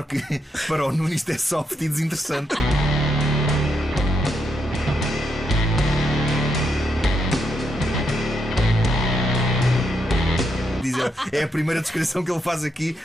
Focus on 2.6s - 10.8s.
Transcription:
Already playing: fingered electric bass B1, distorted electric guitar B2
2.70 fingered electric bass D1, distorted electric guitar D2, kick, crash
3.20 crash
3.47 fingered electric bass D1, distorted electric guitar D2, crash
3.96 fingered electric bass F#1, distorted electric guitar F#2, kick, crash
4.25 fingered electric bass D1, distorted electric guitar D2, snare, crash
4.74 fingered electric bass D1, distorted electric guitar D2, crash
4.87 fingered electric bass D1, distorted electric guitar D2
5.01 fingered electric bass D1, distorted electric guitar D2, crash
5.49 fingered electric bass A1, distorted electric guitar A2, kick, crash
5.78 fingered electric bass D1, distorted electric guitar D2, kick, crash
6.28 crash
6.54 fingered electric bass D1, distorted electric guitar D2, crash
7.04 fingered electric bass F#1, distorted electric guitar F#2, kick, crash
7.31 fingered electric bass D1, distorted electric guitar D2, snare, crash
7.58 snare
7.80 fingered electric bass D1, distorted electric guitar D2, crash
7.94 fingered electric bass D1, distorted electric guitar D2
8.08 fingered electric bass D1, distorted electric guitar D2, crash
8.56 fingered electric bass A1, distorted electric guitar A2, kick, crash
8.84 fingered electric bass B0, distorted electric guitar B1, kick, crash
9.35 crash
9.61 fingered electric bass B0, distorted electric guitar B1, crash
10.11 fingered electric bass E1, distorted electric guitar E2, kick, crash
10.37 fingered electric bass B0, distorted electric guitar B1, snare, crash

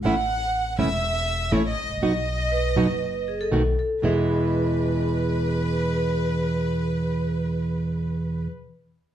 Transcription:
0.04 upright bass A1, nylon-string guitar E3 A3 C#4 E4, violin section F#5
0.78 upright bass E1, nylon-string guitar E3 A3 C#4 E4, violin section E5
1.51 upright bass A1, nylon-string guitar E3 A3 C#4 E4, violin section C#5
1.67 violin section D#5
1.84 upright bass G#1
1.90 upright bass A1
1.96 upright bass A#1
2.02 upright bass B1, nylon-string guitar B2 F#3 B3 D#4 F#4, violin section D#5
2.52 vibraphone B4
2.76 upright bass F#1, nylon-string guitar B2 F#3 B3 D#4 F#4
3.28 vibraphone G#4
3.41 vibraphone A4
3.52 upright bass B1, nylon-string guitar B2 D#3 A3 B3 F#4
3.79 vibraphone A4
4.02 nylon-string guitar E2 B2 E3 G#3 B3 E4, upright bass E2, vibraphone G#4, violin section B4

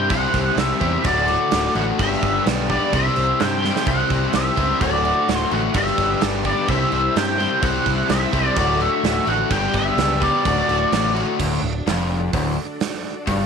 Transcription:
Already playing: fingered electric bass G2, string machine E4, overdriven electric guitar E4 G4 C5
0.09 fingered electric bass C2, overdriven electric guitar C3 G3 C4 E4 G4 C5, string machine E4 G4 C5 E5, lead electric guitar F#5, kick, crash
0.34 fingered electric bass C2, overdriven electric guitar E4, kick, crash
0.56 fingered electric bass C2, overdriven electric guitar G4, lead electric guitar E5, snare, crash
0.80 fingered electric bass E2, overdriven electric guitar C3 G3 C4 E4 G4 C5, kick, crash
1.04 fingered electric bass D1, overdriven electric guitar D2 A2 D3 A3 F#4, string machine D4 F#4 A4 D5, lead electric guitar D5, kick, crash
1.28 overdriven electric guitar F#4, crash
1.51 fingered electric bass D1, overdriven electric guitar A3, snare, crash
1.75 fingered electric bass A1, overdriven electric guitar D2 A2 D3 A3 F#4, lead electric guitar F#5, crash
1.99 fingered electric bass G1, overdriven electric guitar G2 D3 G3 B3 D4 G4, string machine D4 G4 B4 D5, lead electric guitar E5, kick, crash
2.13 snare
2.23 fingered electric bass G1, overdriven electric guitar B3, kick, crash
2.46 fingered electric bass B1, overdriven electric guitar D4, snare, crash
2.69 overdriven electric guitar D3 G3 B3 D4 G4, lead electric guitar D5, kick, crash
2.73 overdriven electric guitar G2
2.92 fingered electric bass C2, overdriven electric guitar C3 G3 C4 E4 G4 C5, string machine E4 G4 C5 E5, lead electric guitar E5, kick, crash
3.16 fingered electric bass C2, overdriven electric guitar C5, crash
3.40 fingered electric bass G2, overdriven electric guitar G4, lead electric guitar G5, snare, crash
3.62 overdriven electric guitar C3 G3 C4 E4 G4 C5, snare
3.76 snare
3.86 fingered electric bass C2, overdriven electric guitar C3 G3 C4 E4 G4 C5, string machine E4 G4 C5 E5, lead electric guitar F#5, kick, crash
4.10 fingered electric bass C2, overdriven electric guitar E4, kick, crash
4.33 fingered electric bass C2, overdriven electric guitar G4, lead electric guitar E5, snare, crash
4.56 fingered electric bass C#2, overdriven electric guitar C3 G3 C4 E4 G4 C5, kick, crash
4.79 fingered electric bass D1, overdriven electric guitar D2 A2 D3 A3 F#4, string machine D4 F#4 A4, lead electric guitar D5, kick, crash
4.84 string machine D5
5.05 overdriven electric guitar F#4, crash
5.29 fingered electric bass D1, overdriven electric guitar A3, snare, crash
5.36 lead electric guitar C5
5.51 fingered electric bass A1, overdriven electric guitar D2 A2 D3 A3 F#4, lead electric guitar F#5, crash
5.74 fingered electric bass G1, overdriven electric guitar G2 D3 G3 B3 D4 G4, string machine D4 G4 B4 D5, lead electric guitar E5, kick, crash
5.87 snare
5.98 fingered electric bass G1, overdriven electric guitar B3, kick, crash
6.21 fingered electric bass G1, overdriven electric guitar D4, snare, crash
6.44 overdriven electric guitar G2 D3 G3 B3 D4 G4, lead electric guitar D5, kick, crash
6.68 fingered electric bass C2, overdriven electric guitar C3 G3 C4 E4 G4 C5, string machine E4 G4 C5 E5, lead electric guitar E5, kick, crash
6.92 fingered electric bass C2, overdriven electric guitar C5, crash
7.15 fingered electric bass G2, overdriven electric guitar G4, lead electric guitar G5, snare, crash
7.38 overdriven electric guitar C3 G3 C4 E4 G4 C5, crash
7.60 fingered electric bass C2, overdriven electric guitar C3 G3 C4 E4 G4 C5, string machine E4 G4 C5 E5, lead electric guitar F#5, kick, crash
7.86 fingered electric bass C2, overdriven electric guitar E4, kick, crash
8.09 fingered electric bass C2, overdriven electric guitar G4, lead electric guitar E5, snare, crash
8.32 fingered electric bass C2, overdriven electric guitar C3 G3 C4 E4 G4 C5, kick, crash
8.55 fingered electric bass D1, overdriven electric guitar D2 A2 D3 A3 F#4, string machine D4 F#4 A4 D5, lead electric guitar D5, kick, crash
8.81 overdriven electric guitar F#4, lead electric guitar E5, crash
9.03 fingered electric bass D1, overdriven electric guitar A3, snare, crash
9.26 fingered electric bass A1, overdriven electric guitar D2 A2 D3 A3 F#4, lead electric guitar F#5, crash
9.49 fingered electric bass G1, overdriven electric guitar G2 D3 G3 B3 D4 G4, string machine D5, lead electric guitar G5, kick, crash
9.54 string machine D4 G4 B4
9.73 fingered electric bass G1, overdriven electric guitar B3, lead electric guitar E5, kick, crash
9.97 fingered electric bass C#2, overdriven electric guitar D4, snare, crash
10.20 overdriven electric guitar G2 D3 G3 B3 D4 G4, lead electric guitar D5, kick, crash
10.44 fingered electric bass D1, overdriven electric guitar D2 A2 D3 A3 F#4, string machine D4 F#4 A4 D5, kick, crash
10.69 fingered electric bass D1, overdriven electric guitar F#4, crash
10.92 fingered electric bass A1, overdriven electric guitar A3, snare, crash
11.14 overdriven electric guitar D2 A2 D3 A3 F#4, crash
11.39 fingered electric bass D1, overdriven electric guitar D2, string machine D4 F#4 A4 D5, kick, crash
11.62 fingered electric bass D1, overdriven electric guitar D2
11.86 fingered electric bass F1, overdriven electric guitar F2, snare, open hi-hat
12.33 fingered electric bass D1, overdriven electric guitar D2, kick, open hi-hat
12.80 snare, open hi-hat
13.27 fingered electric bass G1, overdriven electric guitar G2, kick, open hi-hat

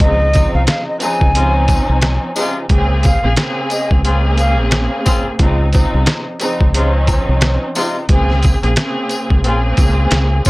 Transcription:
0.00 fingered electric bass C#2, string section C#3 F3 C4 D#4, flute D#5, kick, closed hi-hat
0.33 string section C#3 F3 C4 D#4, kick, closed hi-hat, tambourine
0.55 fingered electric bass C2, flute F5
0.67 flute F5, snare, closed hi-hat
0.88 flute D#5
1.00 string section C#3 F3 C4 D#4, flute G#5, closed hi-hat, tambourine
1.21 fingered electric bass C#2, kick
1.34 horn section C3 G#3 F4, string section F3 C4 C#4 D#4, closed hi-hat
1.68 kick, closed hi-hat, tambourine
1.89 fingered electric bass C2
2.02 snare, closed hi-hat
2.35 horn section C3 G#3 F4, string section C#3 F3 C4 D#4, closed hi-hat, tambourine
2.69 fingered electric bass C#2, string section C#3 A#3 C4 G#4, kick, closed hi-hat
3.03 flute F5, kick, closed hi-hat, tambourine
3.22 fingered electric bass A#1, string section C#3 A#3 C4 G#4
3.36 string section C#3 A#3 C4 G#4, snare, closed hi-hat
3.70 flute D#5, closed hi-hat, tambourine
3.91 fingered electric bass C#2, kick
4.04 string section C#3 A#3 C4 G#4, horn section C#3 C4 F4, closed hi-hat
4.38 flute F5, closed hi-hat, tambourine
4.59 fingered electric bass A#1
4.71 snare, closed hi-hat
5.05 horn section C#3 C4 F4, kick, closed hi-hat, tambourine
5.39 fingered electric bass C#2, string section C#3 F3 C4 D#4, kick, closed hi-hat
5.72 string section C#3 F3 C4 D#4, kick, closed hi-hat, tambourine
5.94 fingered electric bass C2
6.06 snare, closed hi-hat
6.40 string section C#3 F3 C4 D#4, closed hi-hat, tambourine
6.61 fingered electric bass C#2, kick
6.74 horn section C3 G#3 F4, string section F3 C4 C#4 D#4, closed hi-hat
7.07 kick, closed hi-hat, tambourine
7.29 fingered electric bass C2
7.41 snare, closed hi-hat
7.75 horn section C3 G#3 F4, string section C#3 F3 C4 D#4, closed hi-hat, tambourine
8.08 fingered electric bass C#2, string section C#3 A#3 C4 G#4, kick, closed hi-hat
8.30 snare
8.43 kick, closed hi-hat, tambourine
8.62 fingered electric bass A#1, string section C#3 A#3 C4 G#4, closed hi-hat
8.76 string section C#3 A#3 C4 G#4, snare, closed hi-hat
9.09 closed hi-hat, tambourine
9.30 fingered electric bass C#2, kick
9.44 fingered electric bass A#1, horn section C#3 C4 F4, string section C#3 A#3 C4 G#4, closed hi-hat
9.77 fingered electric bass C#2, kick, closed hi-hat, tambourine
10.11 fingered electric bass C#2, snare, closed hi-hat
10.45 fingered electric bass C2, horn section C4 C#4 F4, kick, closed hi-hat, tambourine

